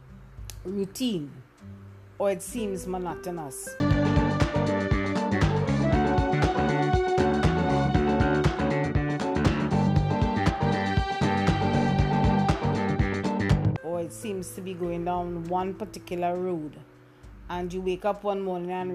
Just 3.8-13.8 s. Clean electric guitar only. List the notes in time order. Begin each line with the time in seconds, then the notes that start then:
3.80 muted clean electric guitar stroke
3.90 muted clean electric guitar stroke
4.05 G3 A#3 D4 A4
4.16 G3 A#3 D4 A4
4.30 muted clean electric guitar stroke
4.41 muted clean electric guitar stroke
4.54 G3 A#3 D4 A#4
4.66 G3 A#3 D4 A4
4.79 muted clean electric guitar stroke
4.91 muted clean electric guitar stroke
5.05 muted clean electric guitar stroke
5.15 G3 A#3 D4 A4
5.29 muted clean electric guitar stroke
5.41 muted clean electric guitar stroke
5.55 muted clean electric guitar stroke
5.80 muted clean electric guitar stroke
5.91 muted clean electric guitar stroke
6.04 A3 C#4 F#4 A4
6.16 A3 C#4 F#4 A4
6.30 muted clean electric guitar stroke
6.41 muted clean electric guitar stroke
6.55 A3 C#4 F#4 B4
6.67 A3 C#4 F#4 A4
6.82 muted clean electric guitar stroke
6.93 muted clean electric guitar stroke
7.07 muted clean electric guitar stroke
7.18 A3 C#4 F#4 A4
7.32 muted clean electric guitar stroke
7.43 muted clean electric guitar stroke
7.57 A3 C#4 F#4 A4
7.67 A3 C#4 F#4 A4
7.82 muted clean electric guitar stroke
7.93 muted clean electric guitar stroke
8.07 A3 C#4 F#4 A4
8.19 A3 C#4 F#4 A4
8.33 muted clean electric guitar stroke
8.44 muted clean electric guitar stroke
8.59 A3 C#4 F#4 B4
8.69 A3 C#4 F#4 A4
8.83 muted clean electric guitar stroke
8.95 muted clean electric guitar stroke
9.09 muted clean electric guitar stroke
9.21 A3 C#4 F#4 A4
9.34 muted clean electric guitar stroke
9.60 muted clean electric guitar stroke
9.71 G3 A#3 D4 A4
9.85 muted clean electric guitar stroke
9.95 muted clean electric guitar stroke
10.10 G3 A#3 D4 A4
10.22 G3 A#3 D4 A4
10.36 muted clean electric guitar stroke
10.46 muted clean electric guitar stroke
10.60 G3 A#3 D4 A#4
10.71 G3 A#3 D4 A4
10.86 muted clean electric guitar stroke
10.97 muted clean electric guitar stroke
11.10 muted clean electric guitar stroke
11.21 G3 A#3 D4 A4
11.36 muted clean electric guitar stroke
11.47 muted clean electric guitar stroke
11.61 G3 A#3 D4 A4
11.72 G3 A#3 D4 A4
11.87 muted clean electric guitar stroke
11.98 muted clean electric guitar stroke
12.11 G3 A#3 D4 A4
12.22 G3 A#3 D4 A4
12.37 muted clean electric guitar stroke
12.48 muted clean electric guitar stroke
12.62 G3 A#3 D4 A#4
12.72 G3 A#3 D4 A4
12.87 muted clean electric guitar stroke
12.98 muted clean electric guitar stroke
13.12 muted clean electric guitar stroke
13.23 G3 A#3 D4 A4
13.38 muted clean electric guitar stroke
13.48 muted clean electric guitar stroke
13.63 muted clean electric guitar stroke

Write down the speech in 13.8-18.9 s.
or it seems to be going down one particular road and you wake up one morning and